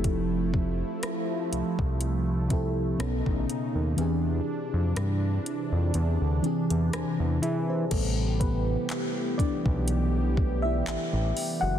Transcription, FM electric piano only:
0.00 1.12 F3 medium
0.00 1.13 C4 medium
0.00 1.14 E4 medium
0.00 1.14 G4 medium
0.00 1.15 A4 loud
2.49 2.99 F3 medium
2.49 2.99 C4 medium
2.49 3.00 E4 medium
2.49 3.00 G4 medium
2.53 3.01 A4 medium
2.98 3.79 B2 medium
2.98 3.80 B3 medium
2.98 3.80 C#4 medium
2.98 3.81 D#4 medium
3.02 3.81 A4 medium
3.96 5.47 E3 medium
3.96 5.47 C4 medium
3.96 5.48 D4 medium
3.96 5.48 G4 medium
4.01 5.49 G#4 medium
6.42 7.56 E3 medium
6.42 7.57 C4 medium
6.42 7.57 D4 medium
6.42 6.94 G4 medium
6.46 6.94 G#4 medium
6.94 7.41 C5 medium
6.94 7.40 G#5 medium
7.43 7.68 G#4 medium
7.43 7.68 E5 medium
7.69 8.16 E4 medium
7.69 8.16 C5 medium
7.91 9.35 C3 medium
7.91 9.35 G3 medium
7.91 8.38 A3 medium
7.91 8.41 B3 medium
7.91 8.42 A4 medium
8.40 9.36 B3 medium
8.40 9.42 B4 medium
9.38 10.61 D4 medium
9.38 10.67 D5 loud
10.62 11.59 E4 medium
10.62 11.64 E5 loud
11.61 11.78 F#4 medium
11.61 11.78 F#5 loud

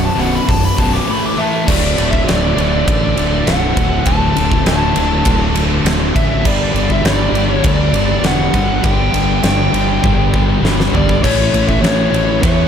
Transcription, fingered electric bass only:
0.18 0.38 B0 medium
0.49 0.69 B0 loud
0.78 0.99 B0 loud
1.68 1.94 D1 loud
1.98 2.24 D1 medium
2.29 2.55 D1 loud
2.56 2.83 D1 medium
2.87 3.13 A1 loud
3.17 3.43 D1 medium
3.47 3.73 B0 loud
3.77 4.03 D1 loud
4.06 4.33 D1 loud
4.38 4.64 D1 medium
4.66 4.92 D1 loud
4.96 5.23 D1 medium
5.26 5.79 D1 loud
5.85 6.11 D1 medium
6.15 6.45 A1 medium
6.45 6.72 G1 loud
6.74 7.01 G1 medium
7.04 7.31 G1 loud
7.32 7.60 G1 medium
7.64 7.91 D2 loud
7.93 8.20 G1 medium
8.22 8.50 E1 medium
8.54 8.81 G1 loud
8.84 9.11 G1 loud
9.14 9.41 G1 medium
9.44 9.70 G1 loud
9.73 10.00 G1 medium
10.04 10.57 G1 loud
10.62 10.89 G1 medium
10.92 11.19 G1 loud
11.24 11.50 A1 loud
11.53 11.79 A1 medium
11.82 12.09 A1 loud
12.13 12.39 A1 medium
12.43 12.68 E2 loud

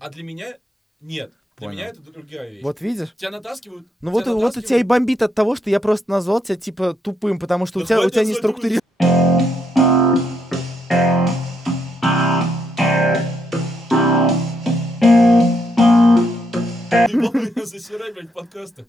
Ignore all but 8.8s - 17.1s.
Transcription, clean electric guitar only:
9.00 9.36 F2 medium
9.00 9.37 C3 medium
9.00 9.37 F3 medium
9.39 9.73 F2 medium
9.39 9.73 C3 medium
9.76 10.12 F2 medium
9.76 10.12 C3 medium
9.76 10.12 F3 medium
10.13 10.48 F2 medium
10.13 10.48 C3 medium
10.51 10.86 F2 medium
10.51 10.86 C3 medium
10.90 11.26 F2 medium
10.90 11.25 C3 medium
10.90 11.26 F3 medium
11.28 11.62 F2 medium
11.28 11.62 C3 medium
11.66 12.00 F2 medium
11.66 12.00 C3 medium
12.03 12.38 C3 medium
12.03 12.38 E3 medium
12.03 12.39 G3 medium
12.41 12.75 C3 medium
12.41 12.75 E3 medium
12.78 13.14 C3 medium
12.78 13.14 E3 medium
12.78 13.14 G3 medium
13.15 13.49 C3 medium
13.15 13.50 E3 medium
13.53 13.87 C3 medium
13.53 13.87 E3 medium
13.91 14.27 C3 medium
13.91 14.27 E3 medium
13.91 14.28 G3 medium
14.30 14.63 C3 medium
14.30 14.63 E3 medium
14.66 15.00 C3 medium
14.66 15.00 E3 medium
15.01 15.38 A#2 medium
15.01 15.39 F3 medium
15.01 15.39 A#3 medium
15.39 15.75 A#2 medium
15.39 15.75 F3 medium
15.77 16.14 A#2 medium
15.77 16.15 F3 medium
15.77 16.15 A#3 medium
16.16 16.51 A#2 medium
16.16 16.51 F3 medium
16.54 16.88 A#2 medium
16.54 16.88 F3 medium
16.92 17.06 A#2 medium
16.92 17.06 F3 medium
16.92 17.06 A#3 medium

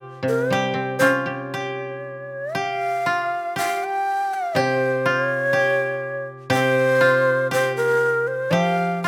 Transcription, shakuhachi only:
0.28 0.49 A#4 medium
0.49 0.98 C5 medium
0.99 1.35 C5 medium
1.35 2.56 C#5 medium
2.55 3.57 F5 loud
3.58 3.85 F5 loud
3.84 4.35 G5 medium
4.34 4.61 F5 medium
4.60 5.12 C5 loud
5.10 6.28 C#5 loud
6.53 7.48 C5 loud
7.53 7.76 C5 medium
7.77 8.29 A#4 medium
8.27 8.53 C5 medium
8.52 9.03 F5 loud
9.04 9.08 F5 loud

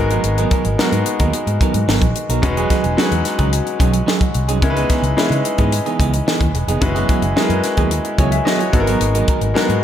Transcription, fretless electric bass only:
0.00 0.17 G#1 medium
0.24 0.44 G#1 medium
0.65 0.75 G#1 medium
0.92 1.02 G#2 medium
1.20 1.30 D#2 medium
1.47 1.57 G#2 medium
1.74 1.84 G#2 medium
1.88 1.98 G#1 medium
2.01 2.12 A#1 medium
2.29 2.39 B1 medium
2.84 2.94 E1 medium
3.12 3.22 E2 medium
3.39 3.59 C#2 medium
3.80 4.01 B1 medium
4.35 4.62 C2 medium
4.62 4.83 C#2 medium
5.02 5.13 C#2 medium
5.30 5.41 C#3 medium
5.59 5.79 G#2 medium
6.00 6.20 C#2 medium
6.40 6.51 D#2 medium
6.54 6.64 E1 medium
6.67 6.78 F1 medium
6.82 7.02 F#1 medium
7.22 7.33 F#1 medium
7.49 7.60 F#2 loud
7.78 7.98 D#2 medium
8.18 8.39 C#2 medium
8.73 8.94 G#1 medium
9.00 9.21 G#1 medium
9.41 9.52 G#1 medium
9.55 muted fretless electric bass stroke soft
9.69 9.80 G#2 medium

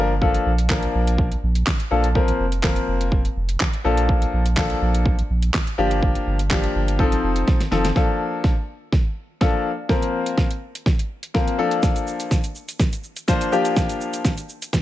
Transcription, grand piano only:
0.00 0.12 F3 medium
0.00 0.12 A#3 medium
0.00 0.12 D4 medium
0.00 0.12 A#4 medium
0.21 0.50 F3 medium
0.21 0.50 A#3 medium
0.21 0.50 D4 medium
0.21 0.50 A4 medium
0.70 1.27 F3 medium
0.70 1.27 A#3 medium
0.70 1.27 D4 medium
0.70 1.27 A#4 medium
1.91 2.06 F3 medium
1.91 2.06 A#3 medium
1.91 2.06 D4 medium
1.91 2.06 A4 medium
2.15 2.43 F3 medium
2.15 2.44 A#3 medium
2.15 2.44 C4 medium
2.15 2.44 A#4 medium
2.63 3.20 F3 medium
2.63 3.20 A#3 medium
2.63 3.20 C4 medium
2.63 3.20 A#4 medium
3.84 4.43 F3 medium
3.84 4.43 A#3 medium
3.84 4.43 D4 medium
3.84 4.43 A4 loud
4.57 5.14 F3 medium
4.57 5.14 A#3 medium
4.57 5.14 D4 medium
4.57 5.14 A4 loud
5.78 6.37 F3 medium
5.78 6.37 A#3 medium
5.78 6.37 D4 medium
5.78 6.37 G4 loud
6.51 6.97 F3 medium
6.51 6.99 A#3 medium
6.51 6.99 D4 medium
6.51 6.99 G4 medium
6.99 7.58 F3 medium
6.99 7.58 C4 medium
6.99 7.58 D#4 medium
6.99 7.58 A4 loud
7.71 7.86 F3 medium
7.71 7.86 C4 medium
7.71 7.86 D#4 medium
7.71 7.86 A4 medium
7.96 8.52 F3 medium
7.96 8.52 A#3 medium
7.96 8.52 D4 medium
7.96 8.53 A4 medium
9.41 9.69 F3 medium
9.41 9.69 A#3 medium
9.41 9.69 D4 medium
9.41 9.69 A4 medium
9.89 10.46 F3 medium
9.89 10.46 A#3 medium
9.89 10.46 C4 medium
9.89 10.46 A#4 medium
11.34 11.57 F3 medium
11.34 11.57 A#3 medium
11.34 11.59 C4 medium
11.34 11.59 A#4 medium
11.58 12.36 F3 medium
11.58 12.36 A#3 medium
11.58 12.36 D4 medium
11.58 12.37 A4 loud
13.28 13.51 F3 medium
13.28 13.51 A#3 medium
13.28 13.51 D4 medium
13.28 13.52 C5 loud
13.52 14.30 F3 medium
13.52 14.30 A#3 medium
13.52 14.30 D4 medium
13.52 14.30 G4 loud

